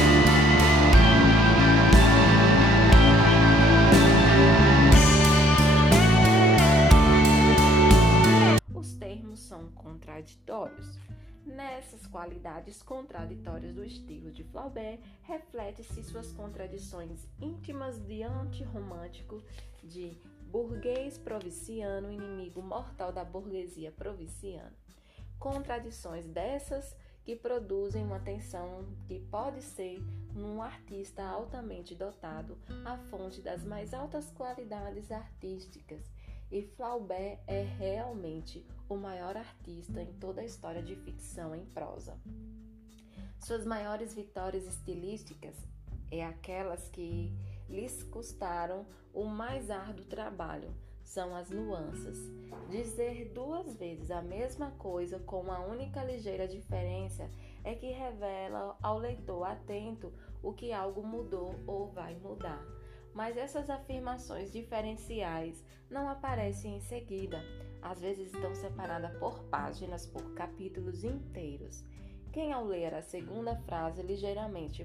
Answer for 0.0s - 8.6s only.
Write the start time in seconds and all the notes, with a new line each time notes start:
Already playing: D2 D3 F3 A3 B3 D4 F4 D5 B5 F6
0.25 D2 D3 F3 A4 F6, ride
0.29 A3 D4 F4
0.59 D2 D3 F3 A3 F4, ride
0.63 D4
0.93 A1 A2 E3 G3 A3 C#4 E4 G4 C#5 G5 A5 G6, kick
1.24 A1 A2 E3 G3 A3
1.28 C#4 E4
1.58 A1 A2 E3 G3 A3 C#4 A6
1.62 E4
1.92 A1 A2 E3 G3 A3 C#4 E4 A5, kick, snare
2.26 A1 A2 E3 G3 A3 C#4 E4 G4 G6
2.58 A1 A2 E3 G3 A3 C#4 E4
2.92 A1 A2 E3 G3 A3 C#4 E4 G5 E6, kick
3.25 A1 A2 E3 G3 A3 C#4 E4
3.58 A1 A2 E3 G3 A3 C#4 E4 G6
3.92 A1 A2 E3 G3 A3 C#4 E4 A5, snare
4.25 A1 A2 E3 G3 A3 C#4 E4 G4 G6
4.59 C#2 A2 E3 G3 A3 C#4 E4
4.90 D2 D3 F#4 D5 A5 F#6, kick, crash
4.94 D4
5.25 ride
5.58 D2 D3 A6, ride
5.91 A1 A3 F#4, snare, ride
6.24 A2 F#4 F#6, ride
6.57 D2 A3, ride
6.64 E4
6.91 D2 D3 A4 D6, kick, ride
7.25 ride
7.58 D2 D3 F#6, ride
7.91 A1 A3, kick, snare, ride
8.24 A2 F#4 F#6, ride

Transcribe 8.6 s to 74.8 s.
os termos são contraditórios. Nessas qualidades contraditórias do estilo de Flaubert, reflete-se suas contradições íntimas de antirromântico, de burguês provinciano, inimigo mortal da burguesia provinciana. Contradições dessas que produzem uma tensão que pode ser, num artista altamente dotado, a fonte das mais altas qualidades artísticas. E Flaubert é realmente o maior artista em toda a história de ficção em prosa. Suas maiores vitórias estilísticas é aquelas que lhes custaram o mais árduo trabalho, são as nuances. Dizer duas vezes a mesma coisa com uma única ligeira diferença é que revela ao leitor atento o que algo mudou ou vai mudar. Mas essas afirmações diferenciais não aparecem em seguida, às vezes estão separadas por páginas, por capítulos inteiros. Quem, ao ler a segunda frase ligeiramente